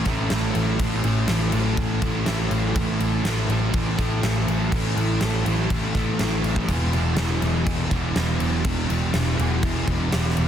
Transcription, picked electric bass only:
0.06 A1
0.31 A1
0.56 A1
0.79 A1
1.04 A1
1.29 A1
1.53 A1
1.77 A1
2.02 A1
2.27 A1
2.51 A1
2.76 A1
2.99 A1
3.24 A1
3.49 A1
3.74 A1
3.99 A1
4.23 A1
4.47 A1
4.72 A1
4.97 A1
5.21 A1
5.46 A1
5.70 A1
5.95 A1
6.20 A1
6.43 A1
6.68 E1
6.92 E1
7.17 E1
7.42 E1
7.67 E1
7.91 E1
8.16 E1
8.40 E1
8.64 E1
8.90 E1
9.14 E1
9.39 E1
9.63 E1
9.88 E1
10.13 E1
10.38 E1

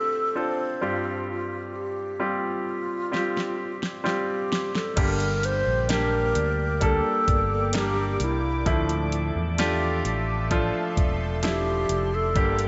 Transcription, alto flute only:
Already playing: A4
0.37 C5
0.83 F4
1.30 F4
1.76 G4
2.23 F4
4.06 G4
4.76 A4
5.00 A#4
5.45 C5
5.92 A#4
6.85 A4
7.77 G4
8.23 E4
11.45 G4
12.15 A4

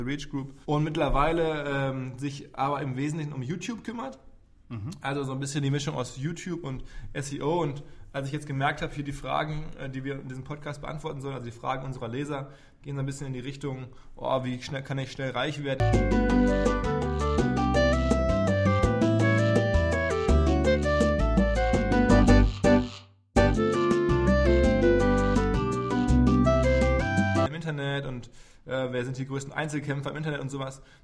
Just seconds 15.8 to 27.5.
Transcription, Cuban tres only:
Already playing: F#4
16.11 B3
16.30 B3
16.66 D4
16.84 B3
17.21 D4
17.39 B3
17.57 G4
17.93 E5
18.29 C5
18.65 G4
19.02 E4
19.20 E4
19.56 G4
19.74 E4
20.10 G4
20.29 E4
20.47 F#4
20.83 D5
21.19 A4
21.56 F#4
21.92 B3
22.10 B3 D4 G4
22.28 B3 D4 G4
22.64 B3 D4 G4
23.37 B3 D4 G4
23.73 D4
23.91 A4
24.09 D4
24.45 A3
24.64 C4
25.00 G3
25.36 B3
25.54 D4
25.90 B3
26.27 G4
26.63 E4
26.81 G4
26.99 E4
27.36 G3

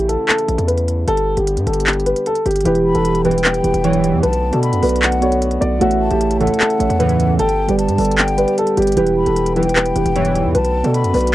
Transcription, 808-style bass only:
Already playing: A1
0.48 A1
0.58 E2
1.08 G1
1.37 G1
1.57 G2
1.67 G1
2.46 G1
2.65 E1
2.95 E1
3.64 E1
3.74 E1
4.13 E2
4.23 B1
4.53 B2
4.73 F#2
4.83 B1
5.61 B1
5.81 A1
6.11 A1
6.80 A1
6.90 E2
7.39 G1
7.69 G1
7.88 G2
7.98 G1
8.77 G1
8.97 E1
9.27 E1
9.96 E1
10.06 E1
10.45 E2
10.55 B1
10.84 B2
11.04 F#2
11.14 B1

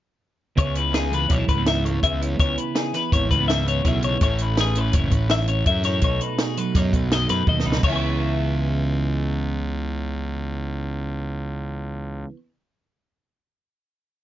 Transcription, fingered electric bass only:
0.58 C#2
1.30 B1
1.48 C#2
2.03 C#2
2.39 C#2
3.12 G#1
3.31 C#2
3.85 B1
4.21 A1
4.93 F#1
5.12 A1
5.66 F#2
6.02 B1
6.75 F#2
6.93 B1
7.30 F#2
7.47 D#2
7.66 C#2
7.83 C#2

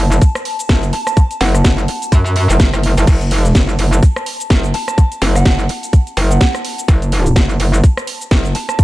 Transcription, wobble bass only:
Already playing: F#1
0.69 F#1
1.41 F#1
1.64 F#1
2.12 F#2
2.50 F#1
2.74 F#1
2.97 F#1
3.07 F#1
3.55 F#1
3.79 F#1
4.50 F#1
5.22 F#1
5.45 F#1
6.17 F#1
6.88 F#1
7.36 F#1
7.60 F#1
8.31 F#1

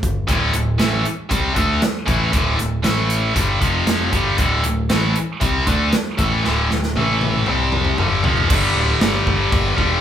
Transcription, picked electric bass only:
0.03 G1
0.29 D1
0.53 D1
0.79 A1
1.06 muted picked electric bass stroke
1.31 C2
1.57 D2
2.07 A1
2.33 D1
2.59 D1
2.84 A1
3.36 G1
3.62 F1
4.12 G1
4.38 D1
4.64 D1
4.91 A1
5.17 muted picked electric bass stroke
5.42 C2
5.67 D2
6.19 A1
6.45 D1
6.71 D1
6.96 A1
7.48 C2
7.98 G1
8.24 F1
8.50 G1
8.75 D1
9.00 G1
9.27 G1
9.52 G1
9.78 E1

